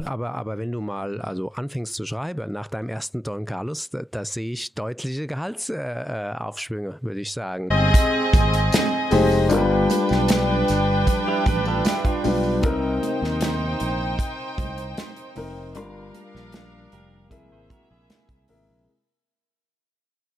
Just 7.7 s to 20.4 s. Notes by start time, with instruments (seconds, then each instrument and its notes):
Already playing: fingered electric bass G1, grand piano G#3 D#4 G4 C5, string section C4 G#4 D#5
7.94 kick, closed hi-hat, tambourine
8.34 fingered electric bass G#1, kick, closed hi-hat, tambourine, muted conga
8.53 closed hi-hat, tambourine
8.72 snare, closed hi-hat, tambourine, high conga
9.11 fingered electric bass F1, grand piano G#3 D#4 G4 C5, open hi-hat, tambourine, high conga
9.31 tambourine
9.49 fingered electric bass G1, grand piano G3 D4 F4 A#4, string section D4 B4 G5, closed hi-hat, tambourine, muted conga
9.58 grand piano B4
9.90 closed hi-hat, tambourine, muted conga
10.09 fingered electric bass B1, snare, tambourine
10.28 snare, closed hi-hat, tambourine, high conga
10.68 fingered electric bass G1, snare, closed hi-hat, tambourine
11.07 kick, closed hi-hat, tambourine, low conga
11.28 clean electric guitar E4 G4
11.46 fingered electric bass A1, clean electric guitar G4 B4, kick, closed hi-hat, tambourine, muted conga, low conga
11.65 clean electric guitar F4 A4, tambourine
11.85 clean electric guitar E4 G4, snare, closed hi-hat, tambourine, high conga
12.05 clean electric guitar D4 F4, kick, closed hi-hat
12.24 fingered electric bass B1, grand piano G3 D4 F4 B4, open hi-hat, tambourine, high conga
12.43 tambourine
12.62 fingered electric bass C2, grand piano C3 C4 D#4 A#4, string section D#4 C5 G5, kick, closed hi-hat, muted conga
13.03 closed hi-hat, muted conga
13.22 fingered electric bass D#2, snare
13.41 snare, closed hi-hat, high conga
13.80 fingered electric bass A#1, closed hi-hat, muted conga
14.19 kick, closed hi-hat
14.58 fingered electric bass C2, kick, closed hi-hat, muted conga
14.78 closed hi-hat
14.98 snare, closed hi-hat, high conga
15.16 closed hi-hat
15.35 fingered electric bass F1, grand piano C3 C4 D#4 A#4, open hi-hat, high conga
15.74 fingered electric bass G1, grand piano G3 D4 F4 A#4, string section D4 A#4 F5, closed hi-hat, muted conga
16.15 closed hi-hat, muted conga
16.35 fingered electric bass A#1, snare
16.52 snare, closed hi-hat, high conga
16.92 fingered electric bass F1, clean electric guitar G4 A#4, closed hi-hat, muted conga
17.30 fingered electric bass C2, grand piano C3 G#3 E4 A#4 E5, string section A#3 G#4 E5, clean electric guitar E4 G#4, kick, closed hi-hat, low conga
17.51 fingered electric bass G#1, clean electric guitar G#4 C5
17.70 clean electric guitar F#4 A#4, kick, closed hi-hat, muted conga, low conga
17.91 fingered electric bass A#1, clean electric guitar E4 G#4
18.10 snare, closed hi-hat, high conga
18.29 fingered electric bass C2, kick, closed hi-hat
18.48 fingered electric bass G#1, grand piano C3 G#3 E4 A#4 E5, open hi-hat, high conga
18.69 fingered electric bass A#1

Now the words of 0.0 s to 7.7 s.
Aber, aber wenn du mal also anfängst zu schreiben, nach deinem ersten Don Carlos, da, da sehe ich deutliche Gehaltsaufschwünge, äh, würde ich sagen.